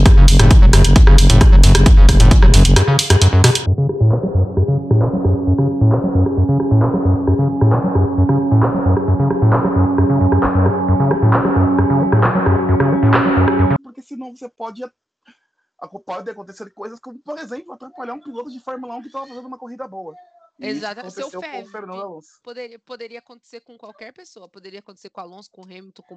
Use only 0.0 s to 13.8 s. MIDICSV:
0, 0, Header, 1, 5, 480
1, 0, Start_track
1, 0, Key_signature, 3, "minor"
1, 0, Tempo, 451128
1, 61, Time_signature, 4, 2, 24, 8
1, 14644, End_track
2, 0, Start_track
2, 0, Title_t, "Synth drone"
2, 0, Program_c, 0, 95
2, 3901, Note_on_c, 0, 54, 80
2, 3901, Note_on_c, 0, 61, 77
2, 14644, Note_off_c, 0, 54, 0
2, 14644, Note_off_c, 0, 61, 0
2, 14644, End_track
3, 0, Start_track
3, 0, Title_t, "Acid bass"
3, 0, Program_c, 1, 38
3, 61, Note_on_c, 1, 42, 83
3, 127, Note_off_c, 1, 42, 0
3, 182, Note_on_c, 1, 49, 74
3, 280, Note_off_c, 1, 49, 0
3, 421, Note_on_c, 1, 45, 103
3, 541, Note_on_c, 1, 47, 99
3, 557, Note_off_c, 1, 45, 0
3, 607, Note_off_c, 1, 47, 0
3, 661, Note_on_c, 1, 54, 81
3, 701, Note_off_c, 1, 54, 0
3, 782, Note_on_c, 1, 42, 73
3, 880, Note_off_c, 1, 42, 0
3, 1021, Note_on_c, 1, 42, 82
3, 1087, Note_off_c, 1, 42, 0
3, 1142, Note_on_c, 1, 49, 77
3, 1240, Note_off_c, 1, 49, 0
3, 1381, Note_on_c, 1, 45, 106
3, 1500, Note_on_c, 1, 47, 103
3, 1516, Note_off_c, 1, 45, 0
3, 1566, Note_off_c, 1, 47, 0
3, 1621, Note_on_c, 1, 54, 72
3, 1660, Note_off_c, 1, 54, 0
3, 1740, Note_on_c, 1, 42, 76
3, 1840, Note_off_c, 1, 42, 0
3, 1980, Note_on_c, 1, 42, 82
3, 2046, Note_off_c, 1, 42, 0
3, 2100, Note_on_c, 1, 49, 74
3, 2199, Note_off_c, 1, 49, 0
3, 2340, Note_on_c, 1, 45, 107
3, 2460, Note_on_c, 1, 47, 102
3, 2476, Note_off_c, 1, 45, 0
3, 2526, Note_off_c, 1, 47, 0
3, 2580, Note_on_c, 1, 54, 82
3, 2620, Note_off_c, 1, 54, 0
3, 2699, Note_on_c, 1, 42, 76
3, 2799, Note_off_c, 1, 42, 0
3, 2939, Note_on_c, 1, 42, 82
3, 3006, Note_off_c, 1, 42, 0
3, 3060, Note_on_c, 1, 49, 75
3, 3159, Note_off_c, 1, 49, 0
3, 3300, Note_on_c, 1, 42, 99
3, 3366, Note_off_c, 1, 42, 0
3, 3420, Note_on_c, 1, 42, 101
3, 3486, Note_off_c, 1, 42, 0
3, 3540, Note_on_c, 1, 42, 72
3, 3639, Note_off_c, 1, 42, 0
3, 3660, Note_on_c, 1, 47, 104
3, 3727, Note_off_c, 1, 47, 0
3, 3900, Note_on_c, 1, 42, 77
3, 3966, Note_off_c, 1, 42, 0
3, 4020, Note_on_c, 1, 49, 73
3, 4119, Note_off_c, 1, 49, 0
3, 4261, Note_on_c, 1, 45, 103
3, 4381, Note_on_c, 1, 47, 94
3, 4397, Note_off_c, 1, 45, 0
3, 4447, Note_off_c, 1, 47, 0
3, 4501, Note_on_c, 1, 54, 80
3, 4540, Note_off_c, 1, 54, 0
3, 4620, Note_on_c, 1, 42, 75
3, 4719, Note_off_c, 1, 42, 0
3, 4860, Note_on_c, 1, 42, 80
3, 4926, Note_off_c, 1, 42, 0
3, 4980, Note_on_c, 1, 49, 72
3, 5079, Note_off_c, 1, 49, 0
3, 5220, Note_on_c, 1, 45, 101
3, 5340, Note_on_c, 1, 47, 96
3, 5356, Note_off_c, 1, 45, 0
3, 5406, Note_off_c, 1, 47, 0
3, 5460, Note_on_c, 1, 54, 70
3, 5500, Note_off_c, 1, 54, 0
3, 5581, Note_on_c, 1, 42, 74
3, 5680, Note_off_c, 1, 42, 0
3, 5821, Note_on_c, 1, 42, 81
3, 5887, Note_off_c, 1, 42, 0
3, 5941, Note_on_c, 1, 49, 72
3, 6039, Note_off_c, 1, 49, 0
3, 6181, Note_on_c, 1, 45, 106
3, 6301, Note_on_c, 1, 47, 96
3, 6317, Note_off_c, 1, 45, 0
3, 6367, Note_off_c, 1, 47, 0
3, 6421, Note_on_c, 1, 54, 80
3, 6460, Note_off_c, 1, 54, 0
3, 6541, Note_on_c, 1, 42, 76
3, 6640, Note_off_c, 1, 42, 0
3, 6780, Note_on_c, 1, 42, 77
3, 6847, Note_off_c, 1, 42, 0
3, 6901, Note_on_c, 1, 49, 72
3, 7000, Note_off_c, 1, 49, 0
3, 7141, Note_on_c, 1, 45, 98
3, 7260, Note_on_c, 1, 47, 96
3, 7276, Note_off_c, 1, 45, 0
3, 7326, Note_off_c, 1, 47, 0
3, 7380, Note_on_c, 1, 54, 75
3, 7420, Note_off_c, 1, 54, 0
3, 7499, Note_on_c, 1, 42, 77
3, 7599, Note_off_c, 1, 42, 0
3, 7739, Note_on_c, 1, 42, 80
3, 7806, Note_off_c, 1, 42, 0
3, 7860, Note_on_c, 1, 49, 70
3, 7959, Note_off_c, 1, 49, 0
3, 8100, Note_on_c, 1, 45, 99
3, 8220, Note_on_c, 1, 47, 92
3, 8236, Note_off_c, 1, 45, 0
3, 8286, Note_off_c, 1, 47, 0
3, 8340, Note_on_c, 1, 54, 79
3, 8380, Note_off_c, 1, 54, 0
3, 8460, Note_on_c, 1, 42, 75
3, 8559, Note_off_c, 1, 42, 0
3, 8700, Note_on_c, 1, 42, 81
3, 8766, Note_off_c, 1, 42, 0
3, 8820, Note_on_c, 1, 49, 73
3, 8919, Note_off_c, 1, 49, 0
3, 9060, Note_on_c, 1, 45, 105
3, 9180, Note_on_c, 1, 47, 99
3, 9196, Note_off_c, 1, 45, 0
3, 9246, Note_off_c, 1, 47, 0
3, 9301, Note_on_c, 1, 54, 70
3, 9340, Note_off_c, 1, 54, 0
3, 9420, Note_on_c, 1, 42, 76
3, 9519, Note_off_c, 1, 42, 0
3, 9660, Note_on_c, 1, 42, 79
3, 9726, Note_off_c, 1, 42, 0
3, 9782, Note_on_c, 1, 49, 74
3, 9880, Note_off_c, 1, 49, 0
3, 10021, Note_on_c, 1, 45, 104
3, 10141, Note_on_c, 1, 47, 94
3, 10157, Note_off_c, 1, 45, 0
3, 10207, Note_off_c, 1, 47, 0
3, 10262, Note_on_c, 1, 54, 77
3, 10301, Note_off_c, 1, 54, 0
3, 10381, Note_on_c, 1, 42, 73
3, 10480, Note_off_c, 1, 42, 0
3, 10621, Note_on_c, 1, 42, 80
3, 10687, Note_off_c, 1, 42, 0
3, 10742, Note_on_c, 1, 49, 74
3, 10840, Note_off_c, 1, 49, 0
3, 10861, Note_on_c, 1, 42, 75
3, 10927, Note_off_c, 1, 42, 0
3, 10982, Note_on_c, 1, 42, 77
3, 11047, Note_off_c, 1, 42, 0
3, 11101, Note_on_c, 1, 30, 79
3, 11141, Note_off_c, 1, 30, 0
3, 11221, Note_on_c, 1, 42, 70
3, 11341, Note_on_c, 1, 45, 98
3, 11357, Note_off_c, 1, 42, 0
3, 11381, Note_off_c, 1, 45, 0
3, 11580, Note_on_c, 1, 42, 81
3, 11646, Note_off_c, 1, 42, 0
3, 11701, Note_on_c, 1, 49, 69
3, 11820, Note_on_c, 1, 57, 75
3, 11836, Note_off_c, 1, 49, 0
3, 11860, Note_off_c, 1, 57, 0
3, 11941, Note_on_c, 1, 45, 107
3, 12061, Note_on_c, 1, 47, 94
3, 12077, Note_off_c, 1, 45, 0
3, 12127, Note_off_c, 1, 47, 0
3, 12181, Note_on_c, 1, 54, 77
3, 12220, Note_off_c, 1, 54, 0
3, 12299, Note_on_c, 1, 42, 72
3, 12399, Note_off_c, 1, 42, 0
3, 12540, Note_on_c, 1, 42, 78
3, 12606, Note_off_c, 1, 42, 0
3, 12661, Note_on_c, 1, 49, 73
3, 12779, Note_on_c, 1, 57, 77
3, 12795, Note_off_c, 1, 49, 0
3, 12819, Note_off_c, 1, 57, 0
3, 12900, Note_on_c, 1, 45, 101
3, 13020, Note_on_c, 1, 47, 99
3, 13036, Note_off_c, 1, 45, 0
3, 13086, Note_off_c, 1, 47, 0
3, 13139, Note_on_c, 1, 54, 73
3, 13179, Note_off_c, 1, 54, 0
3, 13260, Note_on_c, 1, 42, 75
3, 13359, Note_off_c, 1, 42, 0
3, 13499, Note_on_c, 1, 42, 85
3, 13566, Note_off_c, 1, 42, 0
3, 13620, Note_on_c, 1, 49, 69
3, 13740, Note_on_c, 1, 57, 76
3, 13755, Note_off_c, 1, 49, 0
3, 13780, Note_off_c, 1, 57, 0
3, 13860, Note_on_c, 1, 45, 105
3, 13980, Note_on_c, 1, 47, 94
3, 13996, Note_off_c, 1, 45, 0
3, 14046, Note_off_c, 1, 47, 0
3, 14101, Note_on_c, 1, 54, 79
3, 14140, Note_off_c, 1, 54, 0
3, 14220, Note_on_c, 1, 42, 78
3, 14320, Note_off_c, 1, 42, 0
3, 14460, Note_on_c, 1, 42, 82
3, 14526, Note_off_c, 1, 42, 0
3, 14580, Note_on_c, 1, 49, 73
3, 14644, Note_off_c, 1, 49, 0
3, 14644, End_track
4, 0, Start_track
4, 0, Title_t, "FM bass"
4, 0, Program_c, 2, 39
4, 180, Note_on_c, 2, 30, 87
4, 279, Note_off_c, 2, 30, 0
4, 300, Note_on_c, 2, 30, 93
4, 399, Note_off_c, 2, 30, 0
4, 420, Note_on_c, 2, 30, 90
4, 518, Note_off_c, 2, 30, 0
4, 660, Note_on_c, 2, 28, 85
4, 759, Note_off_c, 2, 28, 0
4, 780, Note_on_c, 2, 30, 105
4, 879, Note_off_c, 2, 30, 0
4, 900, Note_on_c, 2, 30, 94
4, 998, Note_off_c, 2, 30, 0
4, 1139, Note_on_c, 2, 30, 88
4, 1238, Note_off_c, 2, 30, 0
4, 1259, Note_on_c, 2, 30, 99
4, 1358, Note_off_c, 2, 30, 0
4, 1380, Note_on_c, 2, 30, 95
4, 1479, Note_off_c, 2, 30, 0
4, 1620, Note_on_c, 2, 30, 86
4, 1718, Note_off_c, 2, 30, 0
4, 1740, Note_on_c, 2, 30, 102
4, 1839, Note_off_c, 2, 30, 0
4, 1861, Note_on_c, 2, 30, 92
4, 1959, Note_off_c, 2, 30, 0
4, 2101, Note_on_c, 2, 30, 92
4, 2199, Note_off_c, 2, 30, 0
4, 2220, Note_on_c, 2, 30, 96
4, 2319, Note_off_c, 2, 30, 0
4, 2340, Note_on_c, 2, 30, 91
4, 2439, Note_off_c, 2, 30, 0
4, 2580, Note_on_c, 2, 28, 91
4, 2679, Note_off_c, 2, 28, 0
4, 2700, Note_on_c, 2, 30, 101
4, 2799, Note_off_c, 2, 30, 0
4, 2820, Note_on_c, 2, 30, 96
4, 2919, Note_off_c, 2, 30, 0
4, 14644, End_track
5, 0, Start_track
5, 0, Title_t, "Drums"
5, 59, Note_on_c, 9, 36, 116
5, 59, Note_on_c, 9, 37, 70
5, 59, Note_on_c, 9, 42, 66
5, 166, Note_off_c, 9, 36, 0
5, 166, Note_off_c, 9, 37, 0
5, 166, Note_off_c, 9, 42, 0
5, 299, Note_on_c, 9, 46, 100
5, 405, Note_off_c, 9, 46, 0
5, 420, Note_on_c, 9, 37, 65
5, 420, Note_on_c, 9, 42, 63
5, 526, Note_off_c, 9, 37, 0
5, 526, Note_off_c, 9, 42, 0
5, 539, Note_on_c, 9, 36, 119
5, 539, Note_on_c, 9, 42, 66
5, 645, Note_off_c, 9, 42, 0
5, 646, Note_off_c, 9, 36, 0
5, 779, Note_on_c, 9, 37, 71
5, 779, Note_on_c, 9, 46, 92
5, 885, Note_off_c, 9, 37, 0
5, 885, Note_off_c, 9, 46, 0
5, 899, Note_on_c, 9, 42, 63
5, 1006, Note_off_c, 9, 42, 0
5, 1019, Note_on_c, 9, 36, 107
5, 1019, Note_on_c, 9, 42, 61
5, 1125, Note_off_c, 9, 42, 0
5, 1126, Note_off_c, 9, 36, 0
5, 1140, Note_on_c, 9, 37, 72
5, 1246, Note_off_c, 9, 37, 0
5, 1259, Note_on_c, 9, 46, 102
5, 1366, Note_off_c, 9, 46, 0
5, 1380, Note_on_c, 9, 42, 63
5, 1486, Note_off_c, 9, 42, 0
5, 1499, Note_on_c, 9, 36, 116
5, 1500, Note_on_c, 9, 37, 69
5, 1500, Note_on_c, 9, 42, 66
5, 1606, Note_off_c, 9, 36, 0
5, 1607, Note_off_c, 9, 37, 0
5, 1607, Note_off_c, 9, 42, 0
5, 1740, Note_on_c, 9, 46, 86
5, 1846, Note_off_c, 9, 46, 0
5, 1861, Note_on_c, 9, 37, 71
5, 1861, Note_on_c, 9, 42, 67
5, 1967, Note_off_c, 9, 37, 0
5, 1967, Note_off_c, 9, 42, 0
5, 1979, Note_on_c, 9, 36, 116
5, 1980, Note_on_c, 9, 42, 70
5, 2086, Note_off_c, 9, 36, 0
5, 2086, Note_off_c, 9, 42, 0
5, 2220, Note_on_c, 9, 36, 62
5, 2220, Note_on_c, 9, 37, 66
5, 2220, Note_on_c, 9, 46, 100
5, 2326, Note_off_c, 9, 36, 0
5, 2327, Note_off_c, 9, 37, 0
5, 2327, Note_off_c, 9, 46, 0
5, 2340, Note_on_c, 9, 42, 66
5, 2447, Note_off_c, 9, 42, 0
5, 2460, Note_on_c, 9, 36, 115
5, 2460, Note_on_c, 9, 42, 72
5, 2566, Note_off_c, 9, 36, 0
5, 2566, Note_off_c, 9, 42, 0
5, 2580, Note_on_c, 9, 37, 65
5, 2686, Note_off_c, 9, 37, 0
5, 2700, Note_on_c, 9, 46, 94
5, 2806, Note_off_c, 9, 46, 0
5, 2820, Note_on_c, 9, 42, 65
5, 2926, Note_off_c, 9, 42, 0
5, 2940, Note_on_c, 9, 37, 64
5, 2940, Note_on_c, 9, 42, 64
5, 3047, Note_off_c, 9, 37, 0
5, 3047, Note_off_c, 9, 42, 0
5, 3181, Note_on_c, 9, 46, 104
5, 3287, Note_off_c, 9, 46, 0
5, 3301, Note_on_c, 9, 37, 67
5, 3301, Note_on_c, 9, 42, 70
5, 3407, Note_off_c, 9, 37, 0
5, 3407, Note_off_c, 9, 42, 0
5, 3421, Note_on_c, 9, 42, 70
5, 3528, Note_off_c, 9, 42, 0
5, 3660, Note_on_c, 9, 37, 66
5, 3660, Note_on_c, 9, 46, 93
5, 3767, Note_off_c, 9, 37, 0
5, 3767, Note_off_c, 9, 46, 0
5, 3781, Note_on_c, 9, 42, 70
5, 3887, Note_off_c, 9, 42, 0
5, 4141, Note_on_c, 9, 37, 62
5, 4247, Note_off_c, 9, 37, 0
5, 4381, Note_on_c, 9, 39, 122
5, 4487, Note_off_c, 9, 39, 0
5, 4501, Note_on_c, 9, 37, 63
5, 4608, Note_off_c, 9, 37, 0
5, 4861, Note_on_c, 9, 37, 61
5, 4968, Note_off_c, 9, 37, 0
5, 5221, Note_on_c, 9, 37, 60
5, 5327, Note_off_c, 9, 37, 0
5, 5341, Note_on_c, 9, 39, 124
5, 5447, Note_off_c, 9, 39, 0
5, 5581, Note_on_c, 9, 37, 61
5, 5687, Note_off_c, 9, 37, 0
5, 5942, Note_on_c, 9, 37, 62
5, 6048, Note_off_c, 9, 37, 0
5, 6301, Note_on_c, 9, 37, 60
5, 6301, Note_on_c, 9, 39, 121
5, 6408, Note_off_c, 9, 37, 0
5, 6408, Note_off_c, 9, 39, 0
5, 6661, Note_on_c, 9, 37, 57
5, 6767, Note_off_c, 9, 37, 0
5, 7021, Note_on_c, 9, 37, 59
5, 7127, Note_off_c, 9, 37, 0
5, 7260, Note_on_c, 9, 39, 116
5, 7366, Note_off_c, 9, 39, 0
5, 7380, Note_on_c, 9, 37, 61
5, 7486, Note_off_c, 9, 37, 0
5, 7739, Note_on_c, 9, 37, 62
5, 7845, Note_off_c, 9, 37, 0
5, 8100, Note_on_c, 9, 37, 61
5, 8207, Note_off_c, 9, 37, 0
5, 8220, Note_on_c, 9, 39, 113
5, 8326, Note_off_c, 9, 39, 0
5, 8460, Note_on_c, 9, 37, 64
5, 8567, Note_off_c, 9, 37, 0
5, 8820, Note_on_c, 9, 37, 64
5, 8927, Note_off_c, 9, 37, 0
5, 9180, Note_on_c, 9, 37, 63
5, 9180, Note_on_c, 9, 39, 116
5, 9286, Note_off_c, 9, 37, 0
5, 9286, Note_off_c, 9, 39, 0
5, 9540, Note_on_c, 9, 37, 63
5, 9647, Note_off_c, 9, 37, 0
5, 9900, Note_on_c, 9, 37, 65
5, 10006, Note_off_c, 9, 37, 0
5, 10140, Note_on_c, 9, 39, 114
5, 10246, Note_off_c, 9, 39, 0
5, 10260, Note_on_c, 9, 37, 65
5, 10367, Note_off_c, 9, 37, 0
5, 10620, Note_on_c, 9, 37, 63
5, 10727, Note_off_c, 9, 37, 0
5, 10981, Note_on_c, 9, 37, 65
5, 11087, Note_off_c, 9, 37, 0
5, 11100, Note_on_c, 9, 39, 108
5, 11206, Note_off_c, 9, 39, 0
5, 11340, Note_on_c, 9, 37, 64
5, 11446, Note_off_c, 9, 37, 0
5, 11820, Note_on_c, 9, 37, 68
5, 11926, Note_off_c, 9, 37, 0
5, 12059, Note_on_c, 9, 39, 113
5, 12166, Note_off_c, 9, 39, 0
5, 12179, Note_on_c, 9, 37, 67
5, 12286, Note_off_c, 9, 37, 0
5, 12539, Note_on_c, 9, 37, 64
5, 12645, Note_off_c, 9, 37, 0
5, 12900, Note_on_c, 9, 37, 69
5, 13006, Note_off_c, 9, 37, 0
5, 13019, Note_on_c, 9, 39, 113
5, 13126, Note_off_c, 9, 39, 0
5, 13259, Note_on_c, 9, 37, 67
5, 13366, Note_off_c, 9, 37, 0
5, 13620, Note_on_c, 9, 37, 63
5, 13726, Note_off_c, 9, 37, 0
5, 13981, Note_on_c, 9, 37, 71
5, 13981, Note_on_c, 9, 39, 114
5, 14087, Note_off_c, 9, 37, 0
5, 14087, Note_off_c, 9, 39, 0
5, 14340, Note_on_c, 9, 37, 66
5, 14446, Note_off_c, 9, 37, 0
5, 14644, End_track
0, 0, End_of_file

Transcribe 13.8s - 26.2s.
porque senão você pode pode acontecer coisas como, por exemplo, atrapalhar um piloto de Fórmula 1 que estava fazendo uma corrida boa. Exatamente. Seu Feb, poderia, poderia acontecer com qualquer pessoa, poderia acontecer com o Alonso, com o Hamilton, com